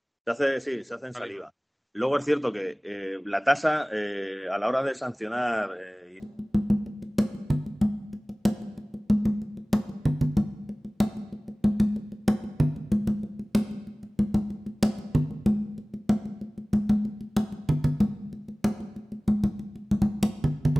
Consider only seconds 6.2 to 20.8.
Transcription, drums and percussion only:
6.22 high conga
6.39 high conga
6.54 high conga
6.70 high conga
6.86 high conga
7.02 high conga
7.18 high conga
7.35 high conga
7.50 high conga, low conga
7.66 high conga
7.81 high conga
8.13 high conga
8.29 high conga
8.45 high conga
8.62 high conga
8.78 high conga
8.94 high conga
9.10 high conga
9.25 high conga
9.42 high conga
9.57 high conga
9.73 high conga
9.89 high conga
10.05 high conga, low conga
10.21 high conga, low conga
10.37 high conga
10.69 high conga
10.85 high conga
11.00 high conga
11.17 high conga
11.32 high conga
11.48 high conga
11.64 high conga
11.80 high conga
11.96 high conga
12.12 high conga
12.28 high conga
12.44 high conga
12.60 high conga, low conga
12.76 high conga
12.92 high conga
13.07 high conga
13.23 high conga
13.39 high conga
13.55 high conga
13.71 high conga
13.87 high conga
14.03 high conga
14.19 high conga
14.34 high conga
14.50 high conga
14.66 high conga
14.83 high conga
14.98 high conga
15.15 high conga, low conga
15.31 high conga
15.46 high conga
15.78 high conga
15.94 high conga
16.09 high conga
16.25 high conga
16.41 high conga
16.58 high conga
16.73 high conga
16.89 high conga
17.05 high conga
17.21 high conga
17.37 high conga
17.52 high conga
17.69 high conga, low conga
17.84 high conga, low conga
18.00 high conga
18.33 high conga
18.48 high conga
18.64 high conga
18.80 high conga
18.96 high conga
19.12 high conga
19.28 high conga
19.44 high conga
19.59 high conga
19.76 high conga
19.91 high conga
20.02 high conga
20.23 high conga
20.44 low conga
20.65 low conga
20.76 low conga

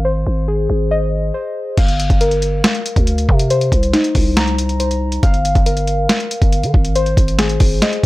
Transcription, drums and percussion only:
1.77 kick, closed hi-hat, crash
1.88 closed hi-hat
2.00 closed hi-hat
2.10 kick, closed hi-hat
2.21 closed hi-hat
2.31 closed hi-hat
2.42 closed hi-hat
2.64 snare, closed hi-hat
2.75 closed hi-hat
2.86 closed hi-hat
2.96 kick, closed hi-hat
3.07 closed hi-hat
3.18 closed hi-hat
3.29 kick
3.39 closed hi-hat
3.50 closed hi-hat
3.61 closed hi-hat
3.72 kick, closed hi-hat
3.83 closed hi-hat
3.93 snare, closed hi-hat
4.04 closed hi-hat
4.15 kick, open hi-hat
4.37 snare, closed hi-hat
4.47 closed hi-hat
4.58 closed hi-hat
4.69 closed hi-hat
4.80 closed hi-hat
4.91 closed hi-hat
5.12 closed hi-hat
5.23 kick, closed hi-hat
5.34 closed hi-hat
5.45 closed hi-hat
5.55 kick, closed hi-hat
5.66 closed hi-hat
5.77 closed hi-hat
5.87 closed hi-hat
6.09 snare, closed hi-hat
6.20 closed hi-hat
6.31 closed hi-hat
6.42 kick, closed hi-hat
6.53 closed hi-hat
6.63 closed hi-hat
6.74 kick
6.85 closed hi-hat
6.96 closed hi-hat
7.06 closed hi-hat
7.17 kick, closed hi-hat
7.28 closed hi-hat
7.39 snare, closed hi-hat
7.49 closed hi-hat
7.60 kick, open hi-hat
7.82 snare, closed hi-hat
7.93 closed hi-hat

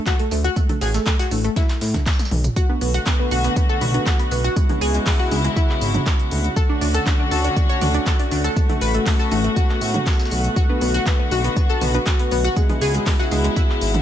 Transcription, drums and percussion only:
0.06 kick, snare, clap, closed hi-hat, tambourine
0.19 closed hi-hat
0.31 open hi-hat, tambourine
0.44 closed hi-hat
0.56 kick, closed hi-hat, tambourine
0.69 closed hi-hat, mid tom, high conga
0.81 snare, open hi-hat, tambourine
0.94 snare, closed hi-hat, tambourine
1.06 kick, snare, clap, closed hi-hat, tambourine
1.19 snare, closed hi-hat, tambourine
1.31 open hi-hat, tambourine, high conga
1.44 closed hi-hat
1.56 kick, snare, closed hi-hat, tambourine
1.69 snare, clap, closed hi-hat, tambourine
1.81 snare, open hi-hat, tambourine
1.94 kick, snare, closed hi-hat, mid tom, tambourine, high conga
2.06 kick, snare, clap, closed hi-hat, tambourine
2.13 snare, tambourine
2.19 snare, closed hi-hat, high tom, tambourine
2.25 snare, tambourine
2.31 open hi-hat, mid tom
2.44 closed hi-hat, mid tom, tambourine
2.56 kick, closed hi-hat, tambourine
2.69 high conga
2.81 open hi-hat, tambourine
2.94 closed hi-hat
3.06 kick, snare, clap, closed hi-hat, tambourine
3.31 open hi-hat, tambourine, high conga
3.44 closed hi-hat
3.56 kick, closed hi-hat, tambourine
3.81 open hi-hat, mid tom, tambourine
3.94 closed hi-hat, high conga
4.06 kick, snare, clap, closed hi-hat, tambourine
4.19 closed hi-hat
4.31 open hi-hat, tambourine
4.44 closed hi-hat
4.56 kick, closed hi-hat, tambourine
4.69 closed hi-hat, mid tom, high conga
4.81 open hi-hat, tambourine
4.95 closed hi-hat
5.06 kick, snare, clap, closed hi-hat, open hi-hat
5.31 open hi-hat, tambourine, high conga
5.44 closed hi-hat
5.56 kick, closed hi-hat, tambourine
5.70 clap
5.81 open hi-hat, tambourine
5.94 closed hi-hat, mid tom, high conga
6.06 kick, snare, clap, closed hi-hat, tambourine
6.19 closed hi-hat
6.31 snare, open hi-hat, tambourine
6.44 closed hi-hat
6.56 kick, closed hi-hat, tambourine
6.70 high conga
6.81 open hi-hat, tambourine
6.94 closed hi-hat
7.06 kick, snare, clap, closed hi-hat, tambourine
7.31 open hi-hat, tambourine, high conga
7.44 closed hi-hat
7.56 kick, closed hi-hat, tambourine
7.81 open hi-hat, mid tom, tambourine
7.94 closed hi-hat, high conga
8.06 kick, snare, clap, closed hi-hat, tambourine
8.19 closed hi-hat
8.31 open hi-hat, tambourine
8.44 closed hi-hat
8.56 kick, closed hi-hat, tambourine
8.69 closed hi-hat, mid tom, high conga
8.81 open hi-hat, tambourine
8.94 closed hi-hat
9.06 kick, snare, clap, closed hi-hat, open hi-hat
9.31 open hi-hat, tambourine, high conga
9.44 closed hi-hat
9.56 kick, closed hi-hat, tambourine
9.70 clap
9.81 open hi-hat, tambourine
9.94 closed hi-hat, mid tom, high conga
10.06 kick, snare, clap, closed hi-hat, tambourine
10.13 snare, tambourine
10.19 snare, closed hi-hat, tambourine
10.25 snare, tambourine
10.31 snare, open hi-hat, tambourine
10.44 closed hi-hat
10.56 kick, closed hi-hat, tambourine
10.69 high conga
10.81 open hi-hat, tambourine
10.94 closed hi-hat
11.06 kick, snare, clap, closed hi-hat, tambourine
11.31 open hi-hat, tambourine, high conga
11.44 closed hi-hat
11.56 kick, closed hi-hat, tambourine
11.81 open hi-hat, mid tom, tambourine
11.94 closed hi-hat, high conga
12.06 kick, snare, clap, closed hi-hat, tambourine
12.19 closed hi-hat
12.31 open hi-hat, tambourine
12.44 closed hi-hat
12.56 kick, closed hi-hat, tambourine
12.69 closed hi-hat, mid tom, high conga
12.81 open hi-hat, tambourine
12.94 closed hi-hat
13.06 kick, snare, clap, closed hi-hat, open hi-hat
13.31 open hi-hat, tambourine, high conga
13.44 closed hi-hat
13.56 kick, closed hi-hat, tambourine
13.70 clap
13.81 open hi-hat, tambourine
13.94 closed hi-hat, mid tom, high conga

